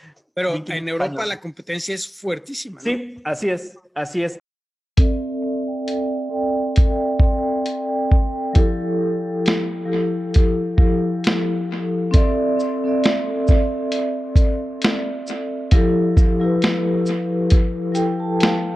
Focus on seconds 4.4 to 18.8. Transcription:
4.97 vibraphone C4 A4 D5, kick, closed hi-hat
5.01 vibraphone E5
5.63 vibraphone C4 A4 D5
5.67 vibraphone G5
5.88 closed hi-hat
6.29 vibraphone C4 A4 D5
6.34 vibraphone G5
6.76 kick, closed hi-hat
7.20 vibraphone C4 A4 D5, kick
7.24 vibraphone G5
7.66 closed hi-hat
8.12 kick
8.53 vibraphone F3 E4 G4, kick, closed hi-hat
8.57 vibraphone A4
9.46 snare, closed hi-hat
9.85 vibraphone F3 E4 G4
9.90 vibraphone A4
10.34 kick, closed hi-hat
10.78 vibraphone F3 E4 G4, kick
10.82 vibraphone A4
11.24 snare, closed hi-hat
12.11 vibraphone C4 A4 D5, kick, closed hi-hat
12.16 vibraphone E5
12.60 shaker
12.84 vibraphone C4 A4 D5
12.88 vibraphone E5
13.04 snare, closed hi-hat
13.47 kick, shaker
13.92 closed hi-hat
14.36 kick, closed hi-hat, shaker
14.82 snare, closed hi-hat
15.27 shaker
15.71 vibraphone F3 E4 G4, kick, closed hi-hat
15.76 vibraphone A4
16.17 kick, shaker
16.40 vibraphone F3 E4 G4
16.44 vibraphone B4
16.62 snare, closed hi-hat
17.06 shaker
17.50 kick, closed hi-hat
17.92 vibraphone F3 E4 G4 G5, closed hi-hat, shaker
17.97 vibraphone A4
18.20 vibraphone A5
18.40 vibraphone F5, snare, closed hi-hat

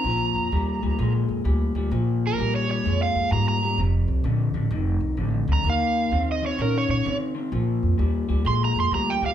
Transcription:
Already playing: electric slide guitar A#5
0.04 upright bass A#1, clean electric guitar A#2 F3
0.35 upright bass F2
0.52 upright bass D#2, clean electric guitar A#2 G3
0.82 upright bass D2, clean electric guitar A#2 G3
0.99 upright bass A#1, clean electric guitar A#2 G#3
1.29 upright bass F2
1.45 upright bass D2, clean electric guitar A#2 G3
1.75 upright bass D2, clean electric guitar A#2 G3
1.91 upright bass A#1, clean electric guitar A#2 F3
2.27 electric slide guitar A#4
2.38 upright bass A#1, clean electric guitar A#2 G3
2.56 electric slide guitar C#5
2.69 clean electric guitar A#2 G3, electric slide guitar C#5
2.85 upright bass F2, clean electric guitar A#2 G#3
3.03 electric slide guitar F5
3.15 upright bass F2
3.31 upright bass G#2, clean electric guitar A#2 G3, electric slide guitar A#5
3.49 electric slide guitar A#5
3.62 clean electric guitar A#2 G3
3.78 upright bass F1, clean electric guitar F2 C3
4.08 upright bass C2
4.24 upright bass A#1, clean electric guitar F2 D3
4.54 upright bass A1, clean electric guitar F2 D3
4.71 upright bass F1, clean electric guitar F2 D#3
5.00 upright bass C2
5.17 upright bass A1, clean electric guitar F2 D3
5.48 upright bass D2, clean electric guitar F2 D3
5.53 electric slide guitar A#5
5.64 upright bass D#2, clean electric guitar D#3 A#3
5.70 electric slide guitar F5
6.11 upright bass D#2, clean electric guitar D#3 C4
6.32 electric slide guitar D#5
6.42 clean electric guitar D#3 C4
6.46 electric slide guitar C#5
6.58 upright bass A#2, clean electric guitar D#3 C#4, electric slide guitar A#4
6.78 electric slide guitar C#5
6.89 upright bass A#2, electric slide guitar C#5
7.05 upright bass C#3, clean electric guitar D#3 C4
7.35 clean electric guitar D#3 C4
7.52 upright bass A#1, clean electric guitar A#2 F3
7.83 upright bass F2
7.98 upright bass D#2, clean electric guitar A#2 G3
8.29 upright bass D2, clean electric guitar A#2 G3
8.45 upright bass A#1, clean electric guitar A#2 G#3, electric slide guitar C6
8.65 electric slide guitar A#5
8.76 upright bass F2
8.80 electric slide guitar C6
8.91 upright bass D2, clean electric guitar A#2 G3, electric slide guitar A#5
9.10 electric slide guitar G5
9.21 upright bass D2, clean electric guitar A#2 G3
9.26 electric slide guitar F5

